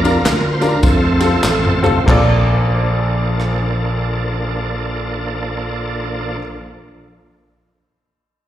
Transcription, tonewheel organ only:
0, 0, Header, 1, 2, 480
1, 0, Start_track
1, 0, Key_signature, -2, "major"
1, 0, Tempo, 568182
1, 703, Tempo, 621762
1, 1663, Time_signature, 4, 2, 24, 8
1, 1663, Tempo, 662252
1, 6301, End_track
2, 0, Start_track
2, 0, Title_t, "Tonewheel organ"
2, 0, Program_c, 0, 16
2, 0, Note_on_c, 0, 58, 56
2, 0, Note_on_c, 0, 62, 77
2, 0, Note_on_c, 0, 65, 76
2, 0, Note_on_c, 0, 70, 108
2, 93, Note_off_c, 0, 58, 0
2, 97, Note_off_c, 0, 62, 0
2, 182, Note_off_c, 0, 70, 0
2, 208, Note_on_c, 0, 70, 99
2, 443, Note_on_c, 0, 72, 72
2, 445, Note_off_c, 0, 70, 0
2, 515, Note_on_c, 0, 70, 102
2, 519, Note_off_c, 0, 72, 0
2, 674, Note_off_c, 0, 65, 0
2, 688, Note_off_c, 0, 70, 0
2, 706, Note_on_c, 0, 57, 57
2, 706, Note_on_c, 0, 69, 89
2, 709, Note_on_c, 0, 60, 61
2, 714, Note_on_c, 0, 65, 68
2, 1446, Note_off_c, 0, 69, 0
2, 1634, Note_off_c, 0, 57, 0
2, 1638, Note_off_c, 0, 60, 0
2, 1639, Note_off_c, 0, 65, 0
2, 1667, Note_on_c, 0, 53, 70
2, 1668, Note_on_c, 0, 58, 65
2, 1668, Note_on_c, 0, 62, 58
2, 1668, Note_on_c, 0, 69, 75
2, 4774, Note_off_c, 0, 53, 0
2, 4776, Note_off_c, 0, 58, 0
2, 4776, Note_off_c, 0, 62, 0
2, 4776, Note_off_c, 0, 69, 0
2, 6301, End_track
0, 0, End_of_file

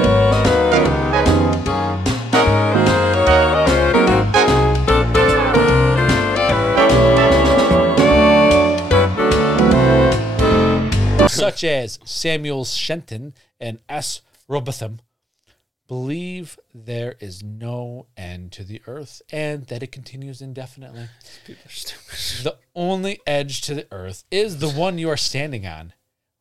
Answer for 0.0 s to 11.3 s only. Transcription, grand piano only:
0, 0, Header, 1, 2, 480
1, 0, Start_track
1, 0, Tempo, 402955
1, 48, Time_signature, 4, 2, 24, 8
1, 13428, End_track
2, 0, Start_track
2, 0, Title_t, "Grand piano"
2, 0, Program_c, 0, 0
2, 856, Note_on_c, 0, 51, 53
2, 864, Note_on_c, 0, 59, 53
2, 870, Note_on_c, 0, 61, 50
2, 873, Note_on_c, 0, 65, 58
2, 998, Note_off_c, 0, 51, 0
2, 1002, Note_off_c, 0, 59, 0
2, 1005, Note_off_c, 0, 61, 0
2, 1006, Note_off_c, 0, 65, 0
2, 1498, Note_on_c, 0, 51, 54
2, 1504, Note_on_c, 0, 59, 54
2, 1513, Note_on_c, 0, 61, 50
2, 1517, Note_on_c, 0, 67, 55
2, 1784, Note_off_c, 0, 51, 0
2, 1787, Note_off_c, 0, 59, 0
2, 1791, Note_off_c, 0, 61, 0
2, 1794, Note_off_c, 0, 67, 0
2, 3259, Note_on_c, 0, 56, 57
2, 3260, Note_on_c, 0, 51, 62
2, 3266, Note_on_c, 0, 58, 59
2, 3276, Note_on_c, 0, 66, 66
2, 3401, Note_off_c, 0, 56, 0
2, 3402, Note_off_c, 0, 51, 0
2, 3405, Note_off_c, 0, 58, 0
2, 3410, Note_off_c, 0, 66, 0
2, 4695, Note_on_c, 0, 54, 58
2, 4700, Note_on_c, 0, 58, 55
2, 4708, Note_on_c, 0, 60, 54
2, 4711, Note_on_c, 0, 68, 64
2, 4840, Note_off_c, 0, 54, 0
2, 4843, Note_off_c, 0, 58, 0
2, 4846, Note_off_c, 0, 60, 0
2, 4848, Note_off_c, 0, 68, 0
2, 6606, Note_on_c, 0, 50, 61
2, 6614, Note_on_c, 0, 58, 56
2, 6615, Note_on_c, 0, 60, 57
2, 6630, Note_on_c, 0, 69, 68
2, 6755, Note_off_c, 0, 50, 0
2, 6759, Note_off_c, 0, 58, 0
2, 6760, Note_off_c, 0, 60, 0
2, 6767, Note_off_c, 0, 69, 0
2, 8223, Note_on_c, 0, 52, 52
2, 8229, Note_on_c, 0, 57, 52
2, 8237, Note_on_c, 0, 61, 46
2, 8242, Note_on_c, 0, 67, 60
2, 8507, Note_off_c, 0, 52, 0
2, 8510, Note_off_c, 0, 57, 0
2, 8514, Note_off_c, 0, 61, 0
2, 8516, Note_off_c, 0, 67, 0
2, 9494, Note_on_c, 0, 50, 65
2, 9503, Note_on_c, 0, 57, 57
2, 9506, Note_on_c, 0, 61, 56
2, 9513, Note_on_c, 0, 66, 68
2, 9638, Note_off_c, 0, 50, 0
2, 9642, Note_off_c, 0, 57, 0
2, 9644, Note_off_c, 0, 61, 0
2, 9647, Note_off_c, 0, 66, 0
2, 11408, Note_on_c, 0, 52, 62
2, 11411, Note_on_c, 0, 54, 62
2, 11414, Note_on_c, 0, 57, 62
2, 11418, Note_on_c, 0, 60, 53
2, 11425, Note_on_c, 0, 66, 73
2, 11553, Note_off_c, 0, 52, 0
2, 11555, Note_off_c, 0, 54, 0
2, 11557, Note_off_c, 0, 57, 0
2, 11559, Note_off_c, 0, 60, 0
2, 11562, Note_off_c, 0, 66, 0
2, 13329, Note_on_c, 0, 52, 59
2, 13329, Note_on_c, 0, 55, 59
2, 13336, Note_on_c, 0, 57, 61
2, 13342, Note_on_c, 0, 62, 54
2, 13348, Note_on_c, 0, 66, 67
2, 13428, Note_off_c, 0, 52, 0
2, 13428, Note_off_c, 0, 55, 0
2, 13428, Note_off_c, 0, 57, 0
2, 13428, Note_off_c, 0, 62, 0
2, 13428, Note_off_c, 0, 66, 0
2, 13428, End_track
0, 0, End_of_file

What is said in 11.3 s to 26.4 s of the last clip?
such as Samuel Shenton and S. Rowbotham, believe there is no end to the Earth and that it continues indefinitely. People are stupid. The only edge to the Earth is the one you are standing on.